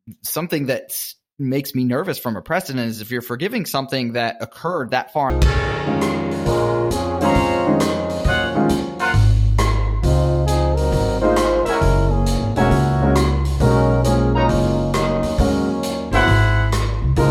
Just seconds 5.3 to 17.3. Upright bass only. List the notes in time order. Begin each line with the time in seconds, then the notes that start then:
Already playing: C2
5.56 F2
6.46 A#1
6.90 F2
7.35 F2
8.25 D#2
8.69 D#2
9.14 G#1
10.03 C#2
10.92 G#1
11.66 muted upright bass stroke
11.81 F#1
12.42 G#1
12.56 E1
12.70 C#2
13.60 B1
14.49 F#1
15.23 E2
15.38 D#2
16.11 G1
16.27 G#1
17.02 C2
17.17 C#2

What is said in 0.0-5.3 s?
something that makes me nervous from a precedent is if you're forgiving something that occurred that far